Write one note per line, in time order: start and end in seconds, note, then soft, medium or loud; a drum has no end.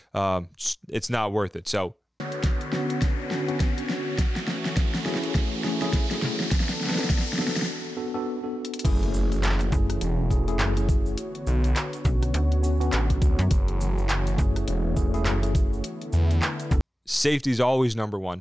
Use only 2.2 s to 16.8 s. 2.20 4.16 D3 medium
2.20 4.16 B3 medium
2.20 6.48 F#4 medium
2.20 4.15 C#5 medium
2.20 riser medium
2.32 closed hi-hat soft
2.43 kick loud
2.43 snare medium
2.43 closed hi-hat medium
2.61 closed hi-hat soft
2.73 3.28 B3 medium
2.73 3.28 C#4 medium
2.73 3.28 D4 medium
2.73 3.28 F#4 medium
2.73 snare medium
2.90 closed hi-hat medium
3.02 kick loud
3.02 snare medium
3.02 closed hi-hat medium
3.31 3.46 B3 medium
3.31 3.46 C#4 medium
3.31 3.46 D4 medium
3.31 3.46 F#4 medium
3.31 snare medium
3.48 3.72 B3 medium
3.48 3.72 C#4 medium
3.48 3.72 D4 medium
3.48 3.72 F#4 loud
3.48 closed hi-hat soft
3.60 kick loud
3.60 snare medium
3.60 closed hi-hat medium
3.78 4.17 B3 medium
3.78 4.17 C#4 medium
3.78 4.17 D4 medium
3.78 4.17 F#4 medium
3.78 closed hi-hat medium
3.89 snare medium
4.18 7.65 E3 medium
4.18 6.49 A3 medium
4.18 6.49 C#4 medium
4.18 kick loud
4.18 snare medium
4.18 closed hi-hat medium
4.36 snare medium
4.36 closed hi-hat soft
4.48 snare loud
4.65 snare medium
4.65 closed hi-hat soft
4.77 kick loud
4.77 snare medium
4.77 closed hi-hat medium
4.95 snare medium
4.95 closed hi-hat soft
4.97 closed hi-hat soft
5.00 closed hi-hat soft
5.03 5.61 A3 medium
5.03 5.61 C#4 medium
5.03 5.61 E4 medium
5.03 5.61 G#4 medium
5.03 snare loud
5.03 closed hi-hat soft
5.15 snare medium
5.23 closed hi-hat medium
5.35 kick loud
5.35 snare loud
5.35 closed hi-hat medium
5.64 5.79 A3 medium
5.64 5.79 C#4 medium
5.64 5.79 E4 medium
5.64 5.79 G#4 medium
5.64 snare medium
5.82 6.06 A3 medium
5.82 6.06 C#4 medium
5.82 6.06 E4 medium
5.82 6.06 G#4 loud
5.82 snare medium
5.82 closed hi-hat soft
5.93 kick loud
5.93 snare loud
5.93 closed hi-hat medium
6.11 6.50 A3 medium
6.11 6.50 C#4 medium
6.11 6.50 E4 medium
6.11 6.50 G#4 medium
6.11 snare medium
6.11 closed hi-hat medium
6.22 snare loud
6.40 snare medium
6.51 7.67 B3 medium
6.51 7.67 D4 medium
6.51 7.67 A4 medium
6.51 kick loud
6.51 snare loud
6.51 closed hi-hat medium
6.60 snare medium
6.69 snare medium
6.69 closed hi-hat soft
6.81 snare soft
6.84 snare medium
6.87 snare medium
6.89 snare medium
6.95 snare loud
6.98 snare medium
6.98 closed hi-hat soft
7.04 snare medium
7.10 kick loud
7.10 snare loud
7.10 closed hi-hat medium
7.18 snare medium
7.27 closed hi-hat soft
7.33 snare medium
7.39 7.94 B3 medium
7.39 7.94 D4 medium
7.39 7.94 F#4 medium
7.39 7.94 A4 medium
7.39 snare loud
7.48 snare loud
7.56 snare loud
7.56 closed hi-hat medium
7.62 snare loud
7.97 8.12 B3 medium
7.97 8.12 D4 medium
7.97 8.12 F#4 medium
7.97 8.12 A4 medium
8.14 8.38 B3 medium
8.14 8.38 D4 medium
8.14 8.38 F#4 medium
8.14 8.38 A4 loud
8.43 8.83 B3 medium
8.43 8.83 D4 medium
8.43 8.83 F#4 medium
8.43 8.83 A4 medium
8.65 closed hi-hat medium
8.74 closed hi-hat medium
8.79 closed hi-hat medium
8.84 9.70 F#1 loud
8.84 11.15 E3 medium
8.84 9.67 A3 loud
8.84 11.15 A3 medium
8.84 9.67 C#4 medium
8.84 9.67 E4 medium
8.84 15.80 F#4 medium
8.84 9.67 G#4 loud
8.84 15.80 C#5 medium
8.84 kick loud
8.84 closed hi-hat medium
8.84 crash loud
8.84 impact medium
8.84 cabasa medium
9.03 closed hi-hat soft
9.14 cabasa loud
9.32 closed hi-hat soft
9.32 cabasa soft
9.43 clap loud
9.43 closed hi-hat medium
9.43 cabasa medium
9.46 clap medium
9.49 clap medium
9.52 clap medium
9.52 clap soft
9.58 clap soft
9.58 closed hi-hat soft
9.58 cabasa soft
9.72 9.99 F#1 loud
9.72 10.28 A3 medium
9.72 10.28 C#4 medium
9.72 10.28 E4 medium
9.72 10.28 G#4 medium
9.72 kick loud
9.72 cabasa loud
9.90 cross-stick medium
9.90 closed hi-hat medium
9.90 cabasa soft
10.01 10.29 E1 loud
10.01 closed hi-hat medium
10.01 cabasa medium
10.30 10.58 E1 loud
10.30 10.45 A3 medium
10.30 10.45 C#4 medium
10.30 10.45 E4 medium
10.30 10.45 G#4 medium
10.30 kick medium
10.30 cabasa medium
10.48 10.72 A3 medium
10.48 10.72 C#4 medium
10.48 10.72 E4 medium
10.48 10.72 G#4 loud
10.48 closed hi-hat soft
10.48 cabasa soft
10.59 11.16 F#1 loud
10.59 clap loud
10.59 closed hi-hat medium
10.59 cabasa soft
10.77 11.16 A3 medium
10.77 11.16 C#4 medium
10.77 11.16 E4 medium
10.77 11.16 G#4 medium
10.77 closed hi-hat medium
10.77 cabasa soft
10.89 kick loud
10.89 cabasa medium
11.06 cabasa soft
11.18 13.49 D3 medium
11.18 13.49 B3 medium
11.18 closed hi-hat medium
11.18 cabasa medium
11.35 closed hi-hat soft
11.47 11.74 B1 loud
11.47 cabasa medium
11.64 closed hi-hat soft
11.64 cabasa soft
11.76 clap loud
11.76 closed hi-hat medium
11.76 cabasa medium
11.93 closed hi-hat soft
11.93 cabasa soft
12.05 12.32 B1 loud
12.05 12.60 B3 medium
12.05 12.60 C#4 medium
12.05 12.60 D4 medium
12.05 12.61 F#4 medium
12.05 kick loud
12.05 cabasa medium
12.22 cross-stick medium
12.22 closed hi-hat medium
12.22 cabasa soft
12.34 12.91 D2 loud
12.34 closed hi-hat medium
12.34 cabasa soft
12.52 closed hi-hat soft
12.63 12.78 B3 medium
12.63 12.78 C#4 medium
12.63 12.78 D4 medium
12.63 12.78 F#4 medium
12.63 cabasa medium
12.80 13.04 B3 medium
12.80 13.04 C#4 medium
12.80 13.04 D4 medium
12.80 13.05 F#4 loud
12.80 closed hi-hat soft
12.80 cabasa soft
12.92 13.20 A1 loud
12.92 clap loud
12.92 closed hi-hat medium
12.92 cabasa medium
13.09 13.49 B3 medium
13.09 13.49 C#4 medium
13.09 13.49 D4 medium
13.09 13.49 F#4 medium
13.09 kick medium
13.09 closed hi-hat medium
13.09 cabasa soft
13.22 13.36 D2 medium
13.22 kick loud
13.22 cabasa medium
13.39 13.49 F#2 loud
13.39 closed hi-hat soft
13.39 cabasa soft
13.51 14.36 F#1 loud
13.51 15.82 E3 medium
13.51 15.82 A3 medium
13.51 kick loud
13.51 closed hi-hat medium
13.51 cabasa medium
13.68 closed hi-hat soft
13.81 cabasa loud
13.98 cabasa soft
14.09 clap loud
14.09 closed hi-hat medium
14.09 cabasa medium
14.27 closed hi-hat soft
14.27 cabasa soft
14.38 14.66 F#1 loud
14.38 14.93 A3 medium
14.38 14.93 C#4 medium
14.38 14.93 E4 medium
14.38 14.93 G#4 medium
14.38 kick loud
14.38 cabasa loud
14.56 cross-stick medium
14.56 closed hi-hat medium
14.56 cabasa soft
14.67 14.95 E1 loud
14.67 closed hi-hat medium
14.67 cabasa medium
14.96 15.24 E1 loud
14.96 15.11 A3 medium
14.96 15.11 C#4 medium
14.96 15.11 E4 medium
14.96 15.11 G#4 medium
14.96 kick medium
14.96 cabasa medium
15.14 15.38 A3 medium
15.14 15.38 C#4 medium
15.14 15.38 E4 medium
15.14 15.38 G#4 loud
15.14 closed hi-hat soft
15.14 cabasa soft
15.26 15.82 F#1 loud
15.26 clap loud
15.26 closed hi-hat medium
15.26 cabasa medium
15.43 15.82 A3 medium
15.43 15.82 C#4 medium
15.43 15.82 E4 medium
15.43 15.82 G#4 medium
15.43 closed hi-hat medium
15.43 cabasa soft
15.55 kick loud
15.55 cabasa loud
15.73 cabasa soft
15.84 16.81 D3 medium
15.84 16.81 A3 medium
15.84 16.81 B3 medium
15.84 16.81 E4 medium
15.84 closed hi-hat medium
15.84 cabasa medium
16.01 closed hi-hat soft
16.13 16.40 E2 loud
16.13 cabasa medium
16.31 closed hi-hat soft
16.31 cabasa soft
16.42 clap loud
16.42 cabasa medium
16.60 closed hi-hat soft
16.60 cabasa soft
16.71 16.81 E1 loud
16.71 16.81 B3 medium
16.71 16.81 D4 medium
16.71 16.81 F#4 medium
16.71 16.81 A4 medium
16.71 kick loud
16.71 cabasa loud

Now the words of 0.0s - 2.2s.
Um, it's not worth it. So